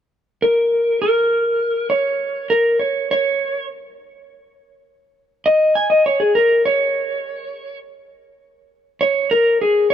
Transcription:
0, 0, Header, 1, 2, 480
1, 0, Start_track
1, 0, Tempo, 590551
1, 318, Time_signature, 12, 3, 24, 8
1, 8076, End_track
2, 0, Start_track
2, 0, Title_t, "Electric slide guitar"
2, 0, Program_c, 0, 29
2, 344, Note_on_c, 0, 70, 62
2, 798, Note_off_c, 0, 70, 0
2, 826, Note_on_c, 0, 70, 56
2, 1513, Note_off_c, 0, 70, 0
2, 1542, Note_on_c, 0, 73, 61
2, 1998, Note_off_c, 0, 73, 0
2, 2032, Note_on_c, 0, 70, 64
2, 2250, Note_off_c, 0, 70, 0
2, 2271, Note_on_c, 0, 73, 53
2, 2490, Note_off_c, 0, 73, 0
2, 2529, Note_on_c, 0, 73, 66
2, 2972, Note_off_c, 0, 73, 0
2, 4436, Note_on_c, 0, 75, 76
2, 4653, Note_off_c, 0, 75, 0
2, 4677, Note_on_c, 0, 80, 66
2, 4777, Note_off_c, 0, 80, 0
2, 4795, Note_on_c, 0, 75, 68
2, 4896, Note_off_c, 0, 75, 0
2, 4926, Note_on_c, 0, 73, 71
2, 5021, Note_off_c, 0, 73, 0
2, 5038, Note_on_c, 0, 68, 67
2, 5137, Note_off_c, 0, 68, 0
2, 5162, Note_on_c, 0, 70, 65
2, 5376, Note_off_c, 0, 70, 0
2, 5409, Note_on_c, 0, 73, 80
2, 6317, Note_off_c, 0, 73, 0
2, 7322, Note_on_c, 0, 73, 74
2, 7534, Note_off_c, 0, 73, 0
2, 7568, Note_on_c, 0, 70, 76
2, 7777, Note_off_c, 0, 70, 0
2, 7815, Note_on_c, 0, 68, 66
2, 8020, Note_off_c, 0, 68, 0
2, 8049, Note_on_c, 0, 73, 78
2, 8076, Note_off_c, 0, 73, 0
2, 8076, End_track
0, 0, End_of_file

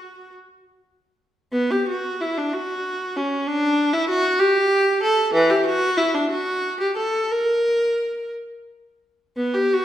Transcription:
0, 0, Header, 1, 2, 480
1, 0, Start_track
1, 0, Tempo, 735294
1, 467, Tempo, 802139
1, 947, Time_signature, 6, 3, 24, 8
1, 947, Tempo, 692841
1, 1427, Tempo, 626305
1, 3827, Tempo, 643777
1, 4787, Tempo, 672646
1, 6227, Tempo, 722022
1, 7024, End_track
2, 0, Start_track
2, 0, Title_t, "Viola"
2, 0, Program_c, 0, 41
2, 0, Note_on_c, 0, 66, 80
2, 217, Note_off_c, 0, 66, 0
2, 949, Note_on_c, 0, 59, 89
2, 1072, Note_off_c, 0, 59, 0
2, 1081, Note_on_c, 0, 67, 80
2, 1199, Note_off_c, 0, 67, 0
2, 1200, Note_on_c, 0, 66, 80
2, 1425, Note_off_c, 0, 66, 0
2, 1426, Note_on_c, 0, 64, 75
2, 1550, Note_off_c, 0, 64, 0
2, 1559, Note_on_c, 0, 62, 74
2, 1677, Note_off_c, 0, 62, 0
2, 1677, Note_on_c, 0, 66, 86
2, 2154, Note_off_c, 0, 66, 0
2, 2160, Note_on_c, 0, 61, 82
2, 2392, Note_off_c, 0, 61, 0
2, 2392, Note_on_c, 0, 62, 99
2, 2747, Note_off_c, 0, 62, 0
2, 2747, Note_on_c, 0, 64, 88
2, 2866, Note_off_c, 0, 64, 0
2, 2867, Note_on_c, 0, 66, 105
2, 3098, Note_on_c, 0, 67, 109
2, 3103, Note_off_c, 0, 66, 0
2, 3582, Note_off_c, 0, 67, 0
2, 3586, Note_on_c, 0, 69, 101
2, 3821, Note_off_c, 0, 69, 0
2, 3824, Note_on_c, 0, 52, 110
2, 3940, Note_off_c, 0, 52, 0
2, 3946, Note_on_c, 0, 67, 90
2, 4062, Note_off_c, 0, 67, 0
2, 4067, Note_on_c, 0, 66, 109
2, 4297, Note_off_c, 0, 66, 0
2, 4299, Note_on_c, 0, 64, 94
2, 4419, Note_off_c, 0, 64, 0
2, 4425, Note_on_c, 0, 62, 83
2, 4543, Note_off_c, 0, 62, 0
2, 4546, Note_on_c, 0, 66, 91
2, 4899, Note_off_c, 0, 66, 0
2, 4910, Note_on_c, 0, 67, 83
2, 5023, Note_off_c, 0, 67, 0
2, 5031, Note_on_c, 0, 69, 88
2, 5261, Note_off_c, 0, 69, 0
2, 5274, Note_on_c, 0, 70, 91
2, 5990, Note_off_c, 0, 70, 0
2, 6706, Note_on_c, 0, 59, 93
2, 6821, Note_on_c, 0, 67, 89
2, 6826, Note_off_c, 0, 59, 0
2, 6944, Note_off_c, 0, 67, 0
2, 6948, Note_on_c, 0, 66, 96
2, 7024, Note_off_c, 0, 66, 0
2, 7024, End_track
0, 0, End_of_file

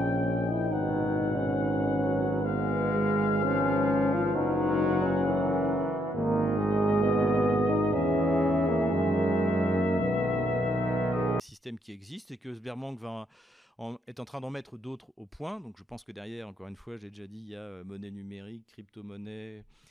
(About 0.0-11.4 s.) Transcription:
0, 0, Header, 1, 6, 480
1, 0, Start_track
1, 0, Tempo, 859599
1, 1371, Time_signature, 4, 2, 24, 8
1, 1371, Tempo, 996678
1, 1851, Tempo, 914634
1, 2331, Tempo, 894188
1, 4251, Tempo, 993377
1, 4731, Tempo, 1098901
1, 5806, End_track
2, 0, Start_track
2, 0, Title_t, "Flugelhorn"
2, 0, Program_c, 0, 56
2, 0, Note_on_c, 0, 79, 62
2, 402, Note_on_c, 0, 78, 58
2, 410, Note_off_c, 0, 79, 0
2, 1367, Note_on_c, 0, 77, 69
2, 1374, Note_off_c, 0, 78, 0
2, 2327, Note_off_c, 0, 77, 0
2, 2330, Note_on_c, 0, 78, 70
2, 3128, Note_off_c, 0, 78, 0
2, 3290, Note_on_c, 0, 75, 69
2, 4245, Note_on_c, 0, 76, 68
2, 4253, Note_off_c, 0, 75, 0
2, 5686, Note_on_c, 0, 75, 72
2, 5693, Note_off_c, 0, 76, 0
2, 5806, Note_off_c, 0, 75, 0
2, 5806, End_track
3, 0, Start_track
3, 0, Title_t, "French horn section"
3, 0, Program_c, 1, 60
3, 0, Note_on_c, 1, 75, 55
3, 381, Note_off_c, 1, 75, 0
3, 402, Note_on_c, 1, 71, 64
3, 2812, Note_off_c, 1, 71, 0
3, 2812, Note_on_c, 1, 70, 76
3, 3208, Note_off_c, 1, 70, 0
3, 3299, Note_on_c, 1, 68, 69
3, 4714, Note_off_c, 1, 68, 0
3, 4737, Note_on_c, 1, 70, 73
3, 5203, Note_off_c, 1, 70, 0
3, 5203, Note_on_c, 1, 71, 63
3, 5633, Note_off_c, 1, 71, 0
3, 5697, Note_on_c, 1, 68, 87
3, 5806, Note_off_c, 1, 68, 0
3, 5806, End_track
4, 0, Start_track
4, 0, Title_t, "Euphonium"
4, 0, Program_c, 2, 58
4, 0, Note_on_c, 2, 61, 86
4, 284, Note_on_c, 2, 64, 80
4, 293, Note_off_c, 2, 61, 0
4, 396, Note_on_c, 2, 63, 79
4, 404, Note_off_c, 2, 64, 0
4, 757, Note_on_c, 2, 61, 80
4, 765, Note_off_c, 2, 63, 0
4, 1359, Note_off_c, 2, 61, 0
4, 1362, Note_on_c, 2, 59, 77
4, 1596, Note_off_c, 2, 59, 0
4, 1599, Note_on_c, 2, 56, 90
4, 1843, Note_on_c, 2, 61, 100
4, 1850, Note_off_c, 2, 56, 0
4, 2211, Note_on_c, 2, 65, 88
4, 2219, Note_off_c, 2, 61, 0
4, 2325, Note_on_c, 2, 63, 104
4, 2332, Note_off_c, 2, 65, 0
4, 2686, Note_on_c, 2, 61, 91
4, 2694, Note_off_c, 2, 63, 0
4, 3142, Note_off_c, 2, 61, 0
4, 3283, Note_on_c, 2, 58, 100
4, 3518, Note_on_c, 2, 56, 85
4, 3526, Note_off_c, 2, 58, 0
4, 3756, Note_on_c, 2, 59, 100
4, 3764, Note_off_c, 2, 56, 0
4, 4117, Note_on_c, 2, 63, 88
4, 4125, Note_off_c, 2, 59, 0
4, 4249, Note_on_c, 2, 61, 97
4, 4257, Note_off_c, 2, 63, 0
4, 4606, Note_on_c, 2, 58, 83
4, 4613, Note_off_c, 2, 61, 0
4, 4727, Note_on_c, 2, 56, 88
4, 4734, Note_off_c, 2, 58, 0
4, 5085, Note_on_c, 2, 58, 81
4, 5091, Note_off_c, 2, 56, 0
4, 5204, Note_on_c, 2, 59, 80
4, 5210, Note_off_c, 2, 58, 0
4, 5806, Note_off_c, 2, 59, 0
4, 5806, End_track
5, 0, Start_track
5, 0, Title_t, "Trombone"
5, 0, Program_c, 3, 57
5, 0, Note_on_c, 3, 49, 65
5, 258, Note_off_c, 3, 49, 0
5, 398, Note_on_c, 3, 47, 78
5, 877, Note_on_c, 3, 51, 66
5, 886, Note_off_c, 3, 47, 0
5, 1109, Note_on_c, 3, 54, 73
5, 1118, Note_off_c, 3, 51, 0
5, 1357, Note_off_c, 3, 54, 0
5, 1361, Note_on_c, 3, 56, 85
5, 1842, Note_on_c, 3, 53, 81
5, 1849, Note_off_c, 3, 56, 0
5, 2324, Note_on_c, 3, 54, 90
5, 2332, Note_off_c, 3, 53, 0
5, 2808, Note_on_c, 3, 52, 83
5, 2816, Note_off_c, 3, 54, 0
5, 3286, Note_off_c, 3, 52, 0
5, 3289, Note_on_c, 3, 51, 80
5, 3760, Note_on_c, 3, 47, 74
5, 3768, Note_off_c, 3, 51, 0
5, 4092, Note_off_c, 3, 47, 0
5, 4246, Note_on_c, 3, 52, 86
5, 4731, Note_on_c, 3, 51, 89
5, 4738, Note_off_c, 3, 52, 0
5, 5199, Note_off_c, 3, 51, 0
5, 5201, Note_on_c, 3, 51, 85
5, 5806, Note_off_c, 3, 51, 0
5, 5806, End_track
6, 0, Start_track
6, 0, Title_t, "Tuba"
6, 0, Program_c, 4, 58
6, 0, Note_on_c, 4, 34, 64
6, 395, Note_on_c, 4, 32, 64
6, 404, Note_off_c, 4, 34, 0
6, 2322, Note_on_c, 4, 30, 74
6, 2330, Note_off_c, 4, 32, 0
6, 3140, Note_off_c, 4, 30, 0
6, 3281, Note_on_c, 4, 32, 72
6, 4244, Note_on_c, 4, 40, 65
6, 4252, Note_off_c, 4, 32, 0
6, 4724, Note_on_c, 4, 42, 73
6, 4731, Note_off_c, 4, 40, 0
6, 5196, Note_on_c, 4, 35, 70
6, 5202, Note_off_c, 4, 42, 0
6, 5806, Note_off_c, 4, 35, 0
6, 5806, End_track
0, 0, End_of_file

